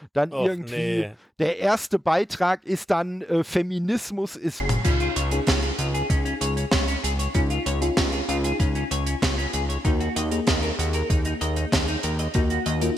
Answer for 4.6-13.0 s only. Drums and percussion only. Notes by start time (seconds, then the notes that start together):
4.69 closed hi-hat, mid tom
4.84 kick, closed hi-hat, crash
5.00 closed hi-hat
5.16 closed hi-hat
5.31 closed hi-hat
5.47 kick, snare, closed hi-hat
5.62 closed hi-hat
5.79 closed hi-hat
5.95 closed hi-hat
6.10 kick, closed hi-hat
6.26 closed hi-hat
6.41 closed hi-hat
6.57 closed hi-hat
6.71 kick, snare, closed hi-hat
6.88 closed hi-hat
7.04 closed hi-hat
7.19 closed hi-hat
7.34 kick, closed hi-hat
7.50 closed hi-hat
7.66 closed hi-hat
7.82 closed hi-hat
7.97 kick, snare, closed hi-hat
8.12 closed hi-hat
8.29 closed hi-hat
8.44 closed hi-hat
8.60 kick, closed hi-hat
8.75 closed hi-hat
8.91 closed hi-hat
9.07 closed hi-hat
9.22 kick, snare, closed hi-hat
9.39 closed hi-hat
9.53 closed hi-hat
9.70 closed hi-hat
9.85 kick, closed hi-hat
10.01 closed hi-hat
10.16 closed hi-hat
10.31 closed hi-hat
10.47 kick, snare, closed hi-hat
10.63 closed hi-hat
10.79 closed hi-hat
10.93 closed hi-hat
11.10 kick, closed hi-hat
11.25 closed hi-hat
11.41 closed hi-hat
11.56 closed hi-hat
11.72 kick, snare, closed hi-hat
11.88 closed hi-hat
12.03 closed hi-hat
12.19 closed hi-hat
12.34 kick, closed hi-hat
12.50 closed hi-hat
12.66 closed hi-hat
12.81 closed hi-hat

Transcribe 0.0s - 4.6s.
dann Och, irgendwie nee. der erste Beitrag ist dann äh, Feminismus ist